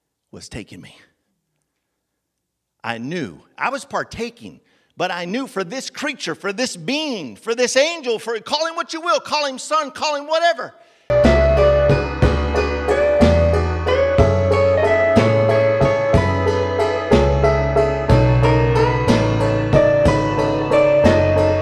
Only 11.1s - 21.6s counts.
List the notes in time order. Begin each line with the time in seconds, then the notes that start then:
Already playing: B1 D4 F#4 G#4 B4 D5
11.23 C#2 F#4 G#4 D5 E5, snare, ride
11.56 F#4 G#4 D5, ride
11.89 F#4 G#4 B4 D5, kick, ride
12.22 D2 F#4 G#4 B4 D5, kick, snare, ride
12.54 F#4 G#4 B4 D5, ride
12.88 F#4 G#4 D5, ride
13.20 E2 F#4 G#4 D5, snare, ride
13.53 F#4 G#4 D5, ride
13.86 F#4 G#4 C#5 D5, ride
14.16 F#2 C#4 E4 G#4 A4 E5, kick, ride
14.50 G#4 A4 C#5, ride
14.77 D#5
14.83 G#4 A4 E5, ride
14.87 E5
15.15 A2 G#4 A4 C#5 E5, snare, ride
15.48 G#4 A4 C#5 E5, ride
15.80 G#4 A4 E5, kick, ride
15.85 C#5
16.13 F#2 G#4 A4 E5, kick, ride
16.17 B4
16.45 G#4 A4 B4, ride
16.78 G#4 A4 E5, ride
17.11 C#2 G#4 A4 C#5, snare, ride
17.43 G#4 A4 E5, ride
17.76 G#4 A4 E5, ride
18.08 B1 C#3 D#4 F#4 A4 C#5 A5, kick, ride
18.42 D#4 A4 A#4 C#5, ride
18.74 D#4 A4 B4, ride
19.07 A1 D#4 A4 C#5, snare, ride
19.40 D#4 A4 C#5, ride
19.73 D#4 A4 D5 D#5, kick, ride
20.04 G#1 D#4 A4 B4 C#5, kick, ride
20.37 D#4 A4 C#5, ride
20.70 D#4 A4 C#5 D5, ride
21.03 F#1 D#4 A4 C#5 D#5, snare, ride
21.36 D#4 A4 C#5, ride